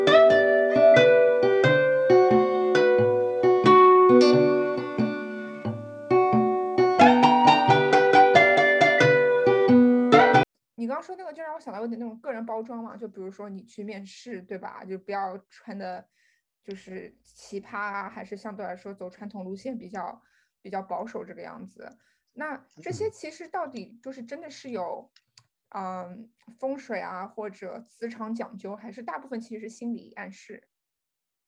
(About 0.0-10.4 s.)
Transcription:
Already playing: steel-string acoustic guitar D3 B3 D4 G4
0.07 resonator guitar played with a steel bar E5
0.30 steel-string acoustic guitar G2, resonator guitar played with a steel bar D5
0.75 steel-string acoustic guitar D4, resonator guitar played with a steel bar E5
0.96 steel-string acoustic guitar D3, resonator guitar played with a steel bar B4
1.43 steel-string acoustic guitar G4
1.64 steel-string acoustic guitar D3 D4, resonator guitar played with a steel bar C5
2.10 steel-string acoustic guitar F#4
2.30 steel-string acoustic guitar A3 F#4
2.75 resonator guitar played with a steel bar B4
2.98 steel-string acoustic guitar A2
3.43 steel-string acoustic guitar F#4
3.64 steel-string acoustic guitar A3, resonator guitar played with a steel bar F#4
4.09 steel-string acoustic guitar B3
4.21 steel-string acoustic guitar D4
4.33 steel-string acoustic guitar D3 D4
4.77 steel-string acoustic guitar D4
4.98 steel-string acoustic guitar A3 D4
5.65 steel-string acoustic guitar A2
6.11 steel-string acoustic guitar F#4
6.33 steel-string acoustic guitar A3
6.78 steel-string acoustic guitar F#4
6.98 steel-string acoustic guitar G2 B3, resonator guitar played with a steel bar G5 A#5
7.23 resonator guitar played with a steel bar G5 A#5
7.45 steel-string acoustic guitar D4, resonator guitar played with a steel bar G5 A#5
7.68 steel-string acoustic guitar D3 G4, resonator guitar played with a steel bar B4 G5
7.93 resonator guitar played with a steel bar B4 G5
8.13 resonator guitar played with a steel bar B4 G5
8.34 steel-string acoustic guitar G2, resonator guitar played with a steel bar D5 F5
8.57 resonator guitar played with a steel bar D5 F5
8.80 steel-string acoustic guitar D4, resonator guitar played with a steel bar D5 F5
9.00 steel-string acoustic guitar D3, resonator guitar played with a steel bar B4
9.46 steel-string acoustic guitar G4
9.68 steel-string acoustic guitar G2 B3
10.12 steel-string acoustic guitar D4, resonator guitar played with a steel bar B4 G5
10.33 steel-string acoustic guitar D3 G4, resonator guitar played with a steel bar B4 G5

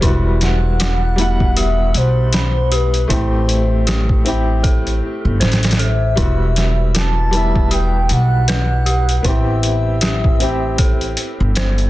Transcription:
0.01 upright bass E1, upright piano G3 B3 E4, synth bell E4, kick, closed hi-hat
0.06 upright piano F#4
0.41 soft synth lead F#5, snare, closed hi-hat
0.80 synth bell F#4, snare, closed hi-hat
1.16 upright piano B2 G3 E4, closed hi-hat
1.21 upright piano F#5
1.40 kick
1.57 synth bell G4, soft synth lead E5, closed hi-hat
1.94 upright bass B1, soft synth lead C5, closed hi-hat
2.33 synth bell B5, snare, closed hi-hat
2.72 synth bell G4, soft synth lead B4, closed hi-hat
2.94 closed hi-hat
3.08 upright bass A1, upright piano A3 C4 E4, synth bell E4, kick, closed hi-hat
3.13 upright piano G4, soft synth lead C5
3.49 closed hi-hat
3.87 synth bell G4, snare, closed hi-hat
4.09 kick
4.25 upright piano C4 E4 G4, closed hi-hat
4.63 synth bell A4, kick, closed hi-hat
4.87 closed hi-hat
5.25 upright bass G1
5.40 upright bass A1, synth bell C5, snare, closed hi-hat
5.52 snare, closed hi-hat
5.63 snare, closed hi-hat
5.71 snare, closed hi-hat
5.79 synth bell A4, soft synth lead E5, closed hi-hat
6.16 upright bass E1, upright piano G3 B3 E4, synth bell E4, kick, closed hi-hat
6.21 upright piano F#4
6.56 snare, closed hi-hat
6.95 synth bell F#4, soft synth lead A5, snare, closed hi-hat
7.31 upright piano G3 B3 E4, closed hi-hat
7.37 upright piano E5
7.55 kick
7.71 synth bell G4, soft synth lead G5, closed hi-hat
8.09 upright bass B1, soft synth lead F#5, closed hi-hat
8.48 synth bell B4, soft synth lead F#5, snare, closed hi-hat
8.86 synth bell G4, closed hi-hat
9.09 closed hi-hat
9.23 upright bass A1, upright piano B3 C4 E4, synth bell E4, soft synth lead E5, kick, closed hi-hat
9.29 upright piano G4
9.63 soft synth lead E5, closed hi-hat
10.01 synth bell G4, snare, closed hi-hat
10.24 kick
10.40 upright piano C4 E4 G4, closed hi-hat
10.78 synth bell A4, kick, closed hi-hat
11.01 closed hi-hat
11.17 closed hi-hat
11.40 upright bass G1
11.55 synth bell C5, snare, closed hi-hat
11.78 closed hi-hat

